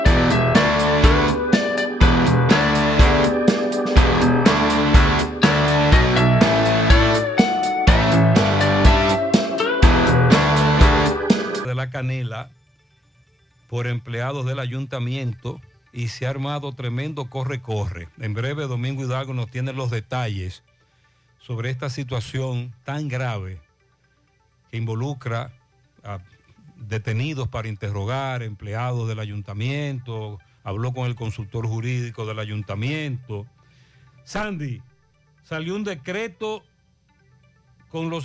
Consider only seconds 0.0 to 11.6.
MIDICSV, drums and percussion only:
0, 0, Header, 1, 2, 480
1, 0, Start_track
1, 0, Tempo, 488599
1, 59, Time_signature, 4, 2, 24, 8
1, 11443, End_track
2, 0, Start_track
2, 0, Title_t, "Drums"
2, 59, Note_on_c, 9, 42, 89
2, 60, Note_on_c, 9, 36, 110
2, 157, Note_off_c, 9, 42, 0
2, 158, Note_off_c, 9, 36, 0
2, 299, Note_on_c, 9, 42, 58
2, 397, Note_off_c, 9, 42, 0
2, 540, Note_on_c, 9, 42, 85
2, 544, Note_on_c, 9, 38, 103
2, 638, Note_off_c, 9, 42, 0
2, 642, Note_off_c, 9, 38, 0
2, 780, Note_on_c, 9, 42, 65
2, 878, Note_off_c, 9, 42, 0
2, 1018, Note_on_c, 9, 42, 81
2, 1020, Note_on_c, 9, 36, 97
2, 1116, Note_off_c, 9, 42, 0
2, 1118, Note_off_c, 9, 36, 0
2, 1259, Note_on_c, 9, 42, 55
2, 1357, Note_off_c, 9, 42, 0
2, 1500, Note_on_c, 9, 42, 72
2, 1504, Note_on_c, 9, 38, 105
2, 1599, Note_off_c, 9, 42, 0
2, 1602, Note_off_c, 9, 38, 0
2, 1743, Note_on_c, 9, 42, 55
2, 1842, Note_off_c, 9, 42, 0
2, 1977, Note_on_c, 9, 42, 76
2, 1979, Note_on_c, 9, 36, 101
2, 2075, Note_off_c, 9, 42, 0
2, 2077, Note_off_c, 9, 36, 0
2, 2224, Note_on_c, 9, 42, 51
2, 2322, Note_off_c, 9, 42, 0
2, 2460, Note_on_c, 9, 42, 75
2, 2464, Note_on_c, 9, 38, 107
2, 2558, Note_off_c, 9, 42, 0
2, 2562, Note_off_c, 9, 38, 0
2, 2702, Note_on_c, 9, 42, 60
2, 2801, Note_off_c, 9, 42, 0
2, 2941, Note_on_c, 9, 36, 101
2, 2944, Note_on_c, 9, 42, 82
2, 3040, Note_off_c, 9, 36, 0
2, 3042, Note_off_c, 9, 42, 0
2, 3183, Note_on_c, 9, 42, 55
2, 3281, Note_off_c, 9, 42, 0
2, 3416, Note_on_c, 9, 42, 78
2, 3419, Note_on_c, 9, 38, 104
2, 3514, Note_off_c, 9, 42, 0
2, 3518, Note_off_c, 9, 38, 0
2, 3655, Note_on_c, 9, 42, 62
2, 3754, Note_off_c, 9, 42, 0
2, 3785, Note_on_c, 9, 38, 30
2, 3883, Note_off_c, 9, 38, 0
2, 3896, Note_on_c, 9, 36, 105
2, 3897, Note_on_c, 9, 42, 86
2, 3995, Note_off_c, 9, 36, 0
2, 3996, Note_off_c, 9, 42, 0
2, 4140, Note_on_c, 9, 42, 51
2, 4238, Note_off_c, 9, 42, 0
2, 4379, Note_on_c, 9, 42, 92
2, 4383, Note_on_c, 9, 38, 101
2, 4477, Note_off_c, 9, 42, 0
2, 4481, Note_off_c, 9, 38, 0
2, 4616, Note_on_c, 9, 42, 63
2, 4715, Note_off_c, 9, 42, 0
2, 4857, Note_on_c, 9, 36, 106
2, 4861, Note_on_c, 9, 42, 85
2, 4955, Note_off_c, 9, 36, 0
2, 4959, Note_off_c, 9, 42, 0
2, 5098, Note_on_c, 9, 42, 56
2, 5196, Note_off_c, 9, 42, 0
2, 5338, Note_on_c, 9, 42, 79
2, 5342, Note_on_c, 9, 38, 103
2, 5436, Note_off_c, 9, 42, 0
2, 5440, Note_off_c, 9, 38, 0
2, 5580, Note_on_c, 9, 42, 54
2, 5678, Note_off_c, 9, 42, 0
2, 5820, Note_on_c, 9, 36, 106
2, 5821, Note_on_c, 9, 42, 79
2, 5918, Note_off_c, 9, 36, 0
2, 5919, Note_off_c, 9, 42, 0
2, 6062, Note_on_c, 9, 42, 50
2, 6160, Note_off_c, 9, 42, 0
2, 6298, Note_on_c, 9, 42, 77
2, 6302, Note_on_c, 9, 38, 104
2, 6397, Note_off_c, 9, 42, 0
2, 6400, Note_off_c, 9, 38, 0
2, 6539, Note_on_c, 9, 42, 52
2, 6637, Note_off_c, 9, 42, 0
2, 6780, Note_on_c, 9, 42, 78
2, 6781, Note_on_c, 9, 36, 97
2, 6878, Note_off_c, 9, 42, 0
2, 6879, Note_off_c, 9, 36, 0
2, 7020, Note_on_c, 9, 42, 56
2, 7118, Note_off_c, 9, 42, 0
2, 7259, Note_on_c, 9, 42, 71
2, 7263, Note_on_c, 9, 38, 111
2, 7358, Note_off_c, 9, 42, 0
2, 7362, Note_off_c, 9, 38, 0
2, 7497, Note_on_c, 9, 42, 58
2, 7595, Note_off_c, 9, 42, 0
2, 7735, Note_on_c, 9, 42, 82
2, 7737, Note_on_c, 9, 36, 96
2, 7833, Note_off_c, 9, 42, 0
2, 7836, Note_off_c, 9, 36, 0
2, 7974, Note_on_c, 9, 42, 50
2, 8072, Note_off_c, 9, 42, 0
2, 8214, Note_on_c, 9, 42, 88
2, 8218, Note_on_c, 9, 38, 112
2, 8312, Note_off_c, 9, 42, 0
2, 8316, Note_off_c, 9, 38, 0
2, 8455, Note_on_c, 9, 42, 65
2, 8553, Note_off_c, 9, 42, 0
2, 8690, Note_on_c, 9, 42, 84
2, 8695, Note_on_c, 9, 36, 98
2, 8789, Note_off_c, 9, 42, 0
2, 8793, Note_off_c, 9, 36, 0
2, 8934, Note_on_c, 9, 42, 64
2, 9032, Note_off_c, 9, 42, 0
2, 9172, Note_on_c, 9, 42, 83
2, 9176, Note_on_c, 9, 38, 100
2, 9270, Note_off_c, 9, 42, 0
2, 9274, Note_off_c, 9, 38, 0
2, 9413, Note_on_c, 9, 42, 59
2, 9512, Note_off_c, 9, 42, 0
2, 9652, Note_on_c, 9, 42, 80
2, 9656, Note_on_c, 9, 36, 99
2, 9750, Note_off_c, 9, 42, 0
2, 9754, Note_off_c, 9, 36, 0
2, 9892, Note_on_c, 9, 42, 53
2, 9990, Note_off_c, 9, 42, 0
2, 10136, Note_on_c, 9, 42, 82
2, 10139, Note_on_c, 9, 38, 101
2, 10234, Note_off_c, 9, 42, 0
2, 10238, Note_off_c, 9, 38, 0
2, 10379, Note_on_c, 9, 42, 57
2, 10477, Note_off_c, 9, 42, 0
2, 10619, Note_on_c, 9, 36, 108
2, 10620, Note_on_c, 9, 42, 76
2, 10718, Note_off_c, 9, 36, 0
2, 10718, Note_off_c, 9, 42, 0
2, 10862, Note_on_c, 9, 42, 58
2, 10960, Note_off_c, 9, 42, 0
2, 11099, Note_on_c, 9, 42, 79
2, 11103, Note_on_c, 9, 38, 105
2, 11197, Note_off_c, 9, 42, 0
2, 11201, Note_off_c, 9, 38, 0
2, 11343, Note_on_c, 9, 42, 56
2, 11441, Note_off_c, 9, 42, 0
2, 11443, End_track
0, 0, End_of_file